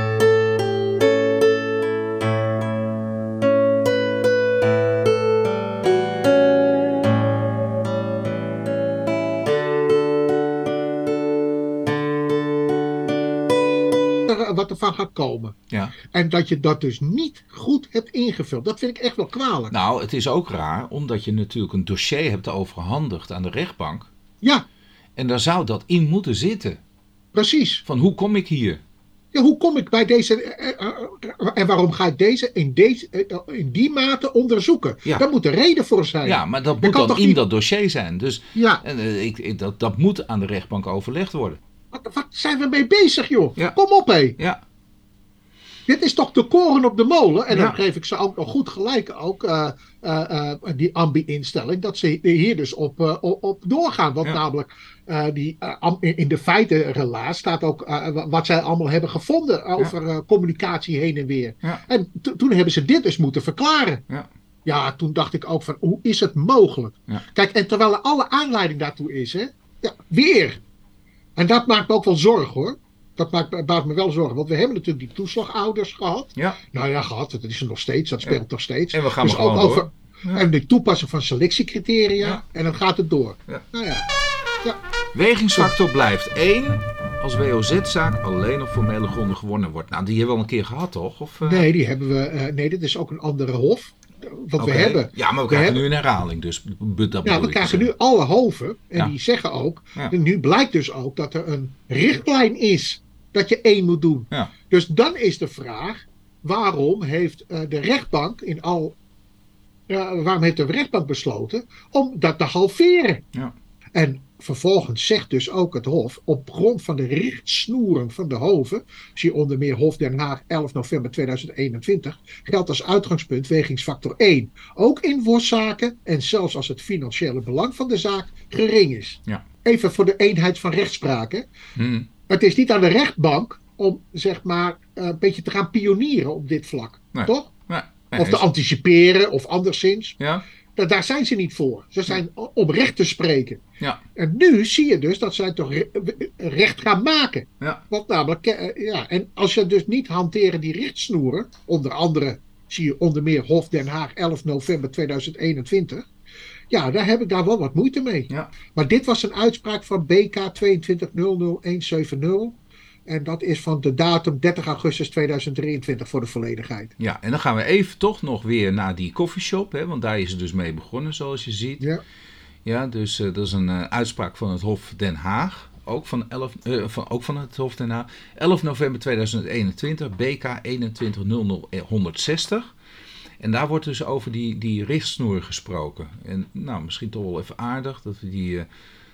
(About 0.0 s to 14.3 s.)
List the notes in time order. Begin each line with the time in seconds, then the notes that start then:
Already playing: A2 C#4 A4
0.20 A4
0.59 G4
1.00 C#4 A4
1.41 A4
1.82 E4
2.21 A2 E4
2.61 E4
3.42 C#4
3.86 B4
4.24 B4
4.62 A2 E4
5.06 A4
5.45 G3
5.83 E3 F#4
6.24 C#4
7.03 A2 G3
7.85 G3
8.25 E3
8.66 C#4
9.07 E4
9.46 D3 D4 F#4 A4
9.89 A4
10.29 F#4
10.66 D4
11.07 A4
11.87 D3 A4
12.29 A4
12.69 F#4
13.08 D4
13.50 B4
13.92 B4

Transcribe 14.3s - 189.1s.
er, wat er van gaat komen. Ja. En dat je dat dus niet goed hebt ingevuld. Dat vind ik echt wel kwalijk. Nou, het is ook raar, omdat je natuurlijk een dossier hebt overhandigd aan de rechtbank. Ja, En daar zou dat in moeten zitten. Precies. Van hoe kom ik hier? Ja, hoe kom ik bij deze. eh, eh, eh, En waarom ga ik deze in, deze, in die mate onderzoeken? Ja. Daar moet een reden voor zijn. Ja, maar dat moet dan in niet- dat dossier zijn. Dus Ja, en, ik, ik- dat, dat moet aan de rechtbank overlegd worden. wat, wat zijn we mee bezig, joh? Ja. Kom op, hé. Ja, Dit is toch de koren op de molen? En dan geef ik ze ook nog goed gelijk, ook eh, die ambi-instelling, dat ze hier dus op, eh, op, doorgaan. Want Ja. namelijk, eh, die, eh, in de feitenrelaas staat ook eh, wa- wat zij allemaal hebben gevonden over eh, communicatie heen en weer. Ja. En to- toen hebben ze dit dus moeten verklaren. Ja. Ja, toen dacht ik ook van, hoe is het mogelijk? Ja. Kijk, en terwijl er alle aanleiding daartoe is, hè? Ja, weer. En dat maakt me ook wel zorgen, hoor. Dat maakt, baart me wel zorgen. Want we hebben natuurlijk die toeslagouders gehad. ja. Nou ja, gehad. Dat is er nog steeds. Dat speelt nog steeds. En we gaan dus ook over. Ja. En de toepassing van selectiecriteria. Ja. En dan gaat het door. Ja. Nou ja. Wegingsfactor blijft 1 als WOZ-zaak alleen op formele gronden gewonnen wordt. Nou, die hebben we al een keer gehad, toch? Of, eh, Nee, die hebben we. eh, nee, dit is ook een andere hof. Wat we hebben. Ja, maar we we krijgen hebben- nu een herhaling, dus dat Ja, we krijgen nu alle hoven. En Ja. die zeggen ook. Ja. en Nu blijkt dus ook dat er een richtlijn is. Dat je één moet doen. Ja. Dus dan is de vraag. Waarom heeft eh, de rechtbank in al. waarom heeft de rechtbank besloten om dat te halveren? Ja. En vervolgens zegt dus ook het Hof, op grond van de richtsnoeren van de Hoven, zie onder meer Hof Den Haag 11 november 2021, geldt als uitgangspunt wegingsfactor 1. Ook in WOS-zaken en zelfs als het financiële belang van de zaak gering is. Ja. Even voor de eenheid van rechtspraak. hè. Hm. Het is niet aan de rechtbank om zeg maar eh, een beetje te gaan pionieren op dit vlak. Nee. Toch? Nee, Of te anticiperen of anderszins. ja, Da- Daar zijn ze niet voor. Ze zijn o- om recht te spreken. ja, En nu zie je dus dat zij toch re- recht gaan maken. ja, Want namelijk, eh, ja, en als je dus niet hanteren die richtsnoeren, onder andere zie je onder meer Hof Den Haag 11 november 2021. Ja, daar heb ik daar wel wat moeite mee. ja. Maar dit was een uitspraak van BK 2200170. En dat is van de datum 30 augustus 2023 voor de volledigheid. Ja, en dan gaan we even toch nog weer naar die coffeeshop, hè, want daar is het dus mee begonnen, zoals je ziet. Ja, Ja, dus eh, dat is een eh, uitspraak van het Hof Den Haag. Ook van, 11, eh, van, ook van het Hof Den Haag. 11 november 2021, BK 2100160. En daar wordt dus over die, die richtsnoer gesproken. En nou, misschien toch wel even aardig dat we die, eh,